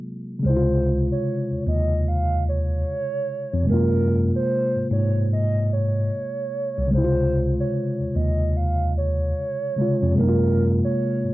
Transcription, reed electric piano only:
0.00 0.38 C3 medium
0.00 0.39 F#3 medium
0.00 0.40 G#3 medium
0.00 0.41 A#3 medium
0.00 0.43 F4 medium
0.39 3.62 C#3 medium
0.39 3.64 G#3 medium
0.46 3.62 C3 medium
0.46 0.55 E4 soft
0.56 3.70 F4 medium
3.63 6.86 C3 medium
3.63 6.88 G#3 medium
3.70 6.89 A#3 medium
3.70 6.91 F4 medium
6.87 9.70 C#3 medium
6.87 9.71 G#3 medium
6.94 9.73 C3 medium
6.94 7.03 E4 medium
7.04 9.78 F4 medium
9.76 10.10 C3 soft
9.76 10.17 C#3 soft
9.76 10.14 G#3 soft
9.81 10.19 F4 medium
10.11 11.34 C3 medium
10.11 11.34 G#3 medium
10.19 11.34 A#3 medium
10.19 10.27 D#4 soft
10.28 11.34 F4 medium

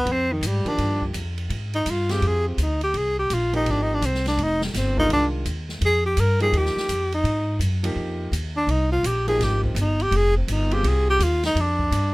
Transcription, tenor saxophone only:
0.00 0.14 B3 medium
0.12 0.34 C4 medium
0.33 0.48 D#3 medium
0.47 0.70 G3 medium
0.68 1.03 D4 medium
1.75 1.92 D#4 medium
1.90 2.13 F4 medium
2.12 2.28 G4 medium
2.27 2.48 G#4 loud
2.48 2.64 C4 medium
2.63 2.83 D#4 medium
2.84 2.98 G4 medium
2.97 3.18 G#4 loud
3.19 3.35 G4 medium
3.34 3.55 F4 medium
3.56 3.72 D#4 loud
3.70 3.84 D4 medium
3.82 3.96 D#4 medium
3.94 4.07 D4 medium
4.06 4.27 C4 medium
4.28 4.44 D4 medium
4.43 4.63 D#4 medium
4.65 4.78 G3 soft
4.77 4.98 C4 medium
4.99 5.10 D#4 loud
5.13 5.26 D4 medium
5.85 6.05 G#4 medium
6.06 6.21 G4 medium
6.20 6.42 A#4 medium
6.42 6.59 G#4 loud
6.57 7.14 G4 loud
7.14 7.59 D#4 medium
8.57 8.72 D4 loud
8.70 8.92 D#4 medium
8.92 9.08 F4 loud
9.06 9.28 G4 medium
9.28 9.45 G#4 loud
9.43 9.63 G4 medium
9.64 9.80 C4 medium
9.81 10.04 D#4 medium
10.02 10.18 G4 loud
10.16 10.37 G#4 loud
10.37 10.53 C4 medium
10.52 10.75 D#4 medium
10.73 10.89 G4 loud
10.87 11.09 G#4 medium
11.10 11.25 G4 loud
11.24 11.45 F4 medium
11.46 11.62 D#4 medium
11.60 12.14 D4 medium

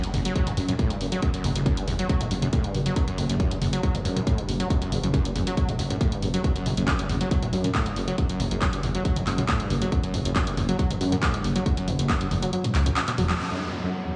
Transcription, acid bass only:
0.03 0.12 G2 medium
0.14 0.20 E2 medium
0.25 0.34 F#3 medium
0.36 0.48 F#3 medium
0.47 0.53 F#2 loud
0.57 0.61 G2 medium
0.69 0.74 F#2 medium
0.79 0.92 A2 loud
0.90 1.02 G2 medium
1.01 1.07 F#2 medium
1.12 1.21 F#3 medium
1.22 1.32 F#2 medium
1.34 1.46 F#2 loud
1.44 1.51 E2 medium
1.56 1.61 F#2 medium
1.66 1.79 F#2 loud
1.77 1.86 G2 medium
1.88 1.94 E2 medium
1.99 2.08 F#3 medium
2.09 2.22 F#3 medium
2.21 2.27 F#2 loud
2.31 2.35 G2 medium
2.42 2.48 F#2 medium
2.53 2.66 A2 medium
2.64 2.76 G2 medium
2.75 2.81 F#2 medium
2.86 2.95 F#3 medium
2.96 3.06 F#2 medium
3.08 3.20 F#2 loud
3.18 3.24 E2 medium
3.29 3.35 F#2 medium
3.40 3.53 F#2 loud
3.51 3.60 G2 medium
3.62 3.68 E2 medium
3.73 3.82 F#3 medium
3.83 3.96 F#3 medium
3.95 4.00 F#2 loud
4.05 4.09 G2 medium
4.16 4.22 F#2 medium
4.27 4.40 A2 loud
4.38 4.50 G2 medium
4.49 4.55 F#2 medium
4.60 4.69 F#3 medium
4.70 4.80 F#2 medium
4.82 4.94 F#2 loud
4.92 4.98 E2 medium
5.03 5.09 F#2 medium
5.14 5.27 F#2 loud
5.25 5.34 G2 medium
5.35 5.42 E2 medium
5.47 5.55 F#3 medium
5.57 5.70 F#3 medium
5.69 5.74 F#2 loud
5.79 5.83 G2 medium
5.91 5.96 F#2 medium
6.01 6.14 A2 loud
6.12 6.24 G2 medium
6.23 6.29 F#2 medium
6.34 6.42 F#3 medium
6.44 6.54 F#2 medium
6.56 6.68 F#2 loud
6.66 6.72 E2 medium
6.77 6.83 F#2 medium
6.88 7.01 F#2 loud
6.99 7.08 G2 medium
7.09 7.16 E2 medium
7.21 7.29 F#3 medium
7.31 7.44 F#3 medium
7.43 7.48 F#2 loud
7.53 7.57 G2 medium
7.64 7.70 F#2 medium
7.75 7.88 A2 loud
7.86 7.98 G2 medium
7.96 8.03 F#2 medium
8.08 8.16 F#3 medium
8.18 8.28 F#2 medium
8.29 8.41 F#2 loud
8.40 8.46 E2 medium
8.51 8.57 F#2 medium
8.62 8.75 F#2 loud
8.73 8.82 G2 medium
8.83 8.90 E2 medium
8.95 9.03 F#3 medium
9.05 9.18 F#3 medium
9.17 9.22 F#2 loud
9.27 9.31 G2 medium
9.38 9.44 F#2 medium
9.49 9.62 A2 loud
9.60 9.72 G2 medium
9.70 9.77 F#2 medium
9.82 9.90 F#3 medium
9.92 10.01 F#2 medium
10.03 10.15 F#2 loud
10.14 10.20 E2 medium
10.25 10.31 F#2 medium
10.36 10.49 F#2 loud
10.47 10.56 G2 medium
10.57 10.64 E2 medium
10.69 10.77 F#3 medium
10.79 10.92 F#3 medium
10.91 10.96 F#2 loud
11.01 11.05 G2 medium
11.12 11.18 F#2 medium
11.23 11.35 A2 loud
11.34 11.46 G2 medium
11.44 11.51 F#2 medium
11.56 11.64 F#3 medium
11.66 11.75 F#2 medium
11.77 11.89 F#2 loud
11.88 11.94 E2 medium
11.99 12.05 F#2 medium
12.09 12.22 F#2 loud
12.21 12.29 G2 medium
12.31 12.37 E2 medium
12.42 12.51 F#3 medium
12.53 12.66 F#3 medium
12.64 12.76 F#2 loud
12.75 12.81 E2 loud
12.86 12.89 F#2 medium
12.96 13.03 F#2 medium
13.08 13.11 B2 medium
13.18 13.24 F#3 loud
13.29 13.38 F#3 medium
13.40 13.49 F#2 medium
13.51 13.63 F#2 loud
13.62 13.68 E2 medium
13.73 13.79 F#2 medium
13.83 13.96 F#2 loud
13.95 14.03 G2 medium
14.05 14.11 E2 medium

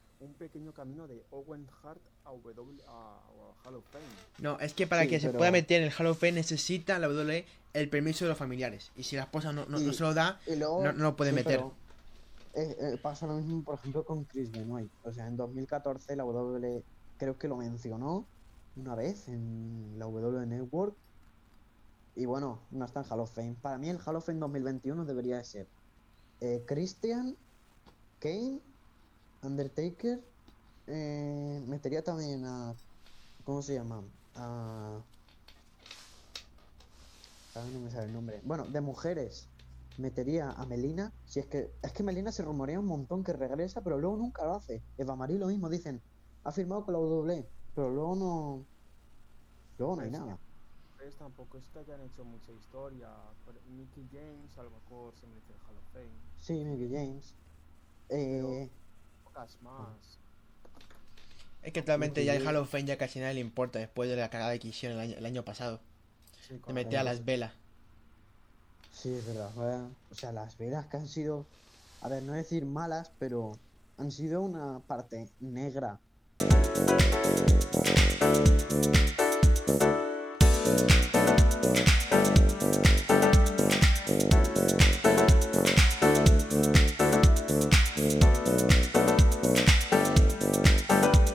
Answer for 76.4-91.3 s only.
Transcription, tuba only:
76.40 76.62 G1 medium
76.75 77.11 F#1 medium
77.24 77.60 F#1 loud
77.72 77.82 E1 loud
77.85 78.12 F#1 loud
78.21 78.57 D2 medium
78.70 79.06 D2 medium
79.68 79.77 C#2 loud
79.81 79.89 D2 loud
80.65 81.01 B1 medium
81.14 81.32 B1 loud
81.63 81.81 B1 loud
82.12 82.48 G1 medium
82.60 82.97 G1 medium
83.09 83.27 G1 loud
83.58 83.76 G1 loud
84.07 84.43 G1 loud
84.56 84.92 F#1 medium
85.04 85.22 F#1 medium
85.53 85.71 F#1 loud
86.02 86.38 D2 medium
86.51 86.87 D2 medium
86.99 87.18 D2 loud
87.48 87.66 D2 loud
87.97 88.33 D2 medium
88.46 88.82 B1 medium
88.95 89.13 B1 medium
89.43 89.61 B1 loud
89.92 90.28 G1 medium
90.41 90.77 G1 medium
90.90 91.08 G1 medium

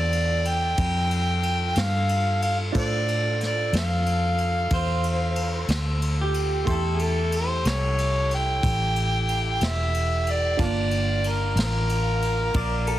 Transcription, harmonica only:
0.00 0.49 D5 loud
0.47 1.80 G5 loud
1.79 2.42 F5 loud
2.43 2.57 F5 medium
2.79 3.38 D5 loud
3.46 3.74 D5 medium
3.77 5.67 F5 loud
6.94 7.03 G#4 medium
7.01 7.38 A4 medium
7.36 7.68 C5 medium
7.67 8.31 C#5 medium
8.35 9.67 G5 loud
9.65 10.33 E5 loud
10.31 10.62 D5 medium
10.63 11.30 D5 loud
11.28 11.59 A#4 medium
11.62 12.99 A#4 medium

